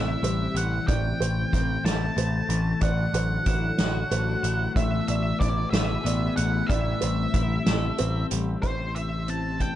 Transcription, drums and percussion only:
0.24 closed hi-hat medium
0.56 closed hi-hat medium
0.88 kick loud
0.88 closed hi-hat medium
1.22 closed hi-hat medium
1.53 kick medium
1.53 closed hi-hat medium
1.86 snare medium
1.86 closed hi-hat medium
2.18 closed hi-hat medium
2.50 closed hi-hat medium
2.81 kick medium
2.81 closed hi-hat medium
3.14 closed hi-hat medium
3.46 kick medium
3.46 closed hi-hat medium
3.78 snare medium
3.78 closed hi-hat medium
4.11 closed hi-hat medium
4.44 closed hi-hat medium
4.76 kick loud
4.76 closed hi-hat medium
5.08 closed hi-hat medium
5.41 kick medium
5.41 closed hi-hat medium
5.73 snare loud
5.73 closed hi-hat medium
6.06 closed hi-hat medium
6.37 closed hi-hat medium
6.70 kick loud
6.70 closed hi-hat medium
7.01 closed hi-hat medium
7.34 kick medium
7.34 closed hi-hat medium
7.66 snare loud
7.66 closed hi-hat medium
7.98 closed hi-hat medium
8.31 closed hi-hat medium
8.63 kick medium
8.63 closed hi-hat medium
8.96 closed hi-hat soft
9.28 closed hi-hat soft
9.60 kick soft
9.60 closed hi-hat medium

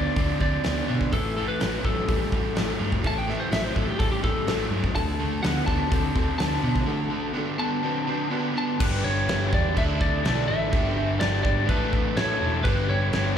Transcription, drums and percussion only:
0.16 kick loud
0.16 open hi-hat medium
0.41 kick medium
0.64 snare loud
0.64 open hi-hat medium
1.01 kick medium
1.13 kick medium
1.13 open hi-hat medium
1.60 snare loud
1.60 open hi-hat medium
1.85 kick medium
2.09 kick loud
2.09 open hi-hat medium
2.32 kick medium
2.56 snare loud
2.56 open hi-hat medium
2.92 kick medium
3.04 kick loud
3.04 open hi-hat medium
3.29 snare soft
3.52 snare loud
3.52 open hi-hat medium
3.76 kick medium
4.00 kick loud
4.00 open hi-hat medium
4.24 kick medium
4.47 snare loud
4.47 open hi-hat medium
4.84 kick medium
4.95 kick loud
4.95 open hi-hat medium
5.44 snare loud
5.44 open hi-hat medium
5.68 kick medium
5.92 kick loud
5.92 open hi-hat medium
6.16 kick medium
6.40 snare loud
6.40 open hi-hat medium
6.76 kick medium
8.80 kick loud
8.80 crash loud
8.80 crash medium
9.29 snare loud
9.29 crash medium
9.53 kick medium
9.77 kick medium
9.77 crash medium
10.01 kick medium
10.25 snare loud
10.25 crash medium
10.72 kick loud
10.72 crash medium
11.20 snare loud
11.20 crash medium
11.45 kick medium
11.69 kick loud
11.69 crash medium
11.93 kick medium
12.17 snare loud
12.17 crash medium
12.65 kick loud
12.65 crash medium
13.13 snare loud
13.13 crash medium

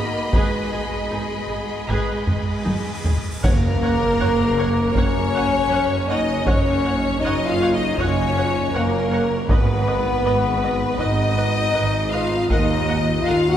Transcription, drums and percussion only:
0.33 taiko medium
1.89 taiko medium
2.27 taiko low-mid medium
2.66 taiko high medium
3.05 taiko low medium
3.44 taiko loud
4.95 taiko medium
6.46 taiko loud
7.98 taiko medium
9.49 taiko loud
11.00 taiko medium
12.50 taiko medium

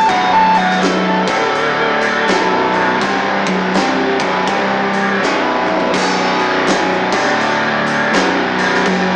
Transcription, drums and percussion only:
0.09 kick loud
0.09 crash medium
0.55 crash medium
0.70 snare soft
0.82 snare loud
0.82 crash medium
1.28 kick loud
1.28 crash loud
1.55 crash medium
2.01 crash medium
2.28 snare loud
2.28 crash medium
2.74 crash medium
3.01 kick loud
3.01 crash medium
3.47 kick loud
3.47 crash medium
3.74 snare loud
3.74 crash medium
4.20 kick loud
4.20 crash medium
4.47 kick loud
4.47 crash medium
4.93 crash medium
5.22 snare medium
5.67 mid tom medium
5.80 floor tom medium
5.94 kick loud
5.94 crash loud
5.94 crash medium
6.39 crash medium
6.67 snare loud
6.67 crash medium
7.12 kick loud
7.12 crash loud
7.41 crash medium
7.86 crash medium
8.13 snare loud
8.13 crash medium
8.59 crash medium
8.74 snare soft
8.86 kick loud
8.86 crash loud

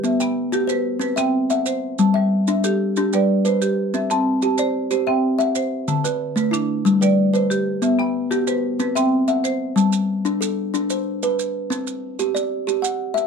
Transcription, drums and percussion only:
0.04 maracas medium
0.20 maracas medium
0.53 maracas medium
0.69 maracas medium
1.01 maracas medium
1.17 maracas medium
1.50 maracas medium
1.66 maracas medium
1.99 maracas medium
2.47 maracas medium
2.64 maracas medium
2.96 maracas medium
3.13 maracas medium
3.45 maracas medium
3.62 maracas medium
3.94 maracas medium
4.11 maracas medium
4.42 maracas medium
4.58 maracas medium
4.91 maracas medium
5.40 maracas medium
5.55 maracas medium
5.88 maracas soft
6.05 maracas medium
6.37 maracas medium
6.53 maracas medium
6.86 maracas medium
7.02 maracas medium
7.35 maracas medium
7.51 maracas medium
7.82 maracas medium
8.32 maracas medium
8.47 maracas medium
8.80 maracas medium
8.96 maracas medium
9.28 maracas soft
9.45 maracas medium
9.77 maracas medium
9.92 maracas medium
10.26 maracas medium
10.42 maracas medium
10.74 maracas medium
10.90 maracas medium
11.23 maracas medium
11.39 maracas medium
11.72 maracas medium
11.87 maracas medium
12.19 maracas medium
12.36 maracas medium
12.68 maracas medium
12.84 maracas medium
13.17 maracas medium

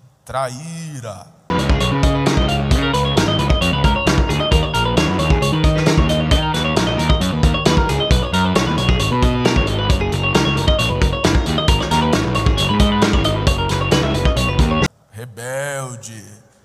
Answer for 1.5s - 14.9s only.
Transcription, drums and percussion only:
1.59 closed hi-hat medium
1.70 kick medium
1.80 closed hi-hat medium
2.03 kick medium
2.03 closed hi-hat medium
2.26 snare loud
2.26 closed hi-hat medium
2.37 kick medium
2.48 closed hi-hat medium
2.71 kick loud
2.71 closed hi-hat loud
2.94 closed hi-hat medium
3.17 snare loud
3.17 closed hi-hat loud
3.39 closed hi-hat medium
3.50 kick medium
3.62 closed hi-hat medium
3.84 kick medium
3.84 closed hi-hat medium
4.06 snare loud
4.06 closed hi-hat medium
4.18 kick medium
4.30 closed hi-hat medium
4.52 kick loud
4.52 closed hi-hat medium
4.74 closed hi-hat medium
4.97 snare loud
4.97 closed hi-hat medium
5.19 closed hi-hat medium
5.30 kick medium
5.42 closed hi-hat medium
5.64 kick medium
5.64 closed hi-hat medium
5.77 snare soft
5.86 snare loud
5.86 closed hi-hat medium
5.98 kick medium
6.09 closed hi-hat medium
6.31 kick loud
6.31 closed hi-hat medium
6.54 snare soft
6.54 closed hi-hat medium
6.76 snare loud
6.76 closed hi-hat loud
6.99 closed hi-hat medium
7.10 kick medium
7.21 closed hi-hat medium
7.43 kick medium
7.43 closed hi-hat medium
7.65 snare loud
7.65 closed hi-hat medium
7.77 kick medium
7.89 closed hi-hat medium
8.11 kick loud
8.11 closed hi-hat medium
8.33 closed hi-hat medium
8.55 snare loud
8.55 closed hi-hat medium
8.78 closed hi-hat medium
8.89 kick medium
8.99 closed hi-hat medium
9.22 kick medium
9.22 closed hi-hat medium
9.45 snare loud
9.45 closed hi-hat medium
9.56 kick medium
9.67 closed hi-hat medium
9.90 kick loud
9.90 closed hi-hat medium
10.12 closed hi-hat medium
10.34 snare loud
10.34 closed hi-hat loud
10.57 closed hi-hat medium
10.68 kick medium
10.79 closed hi-hat medium
11.02 kick medium
11.02 closed hi-hat medium
11.24 snare loud
11.24 closed hi-hat loud
11.35 kick medium
11.46 closed hi-hat medium
11.68 kick loud
11.68 closed hi-hat loud
11.81 snare soft
11.91 snare soft
11.91 closed hi-hat medium
12.12 snare loud
12.12 closed hi-hat medium
12.34 closed hi-hat medium
12.46 kick medium
12.58 closed hi-hat medium
12.79 kick medium
12.79 closed hi-hat medium
13.01 snare loud
13.01 closed hi-hat medium
13.13 kick medium
13.24 closed hi-hat medium
13.47 kick loud
13.47 closed hi-hat medium
13.69 snare soft
13.69 closed hi-hat medium
13.91 snare loud
13.91 closed hi-hat loud
14.14 closed hi-hat medium
14.25 kick medium
14.36 closed hi-hat loud
14.59 kick medium
14.59 closed hi-hat medium
14.82 snare medium

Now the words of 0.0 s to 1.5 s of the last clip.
traíra,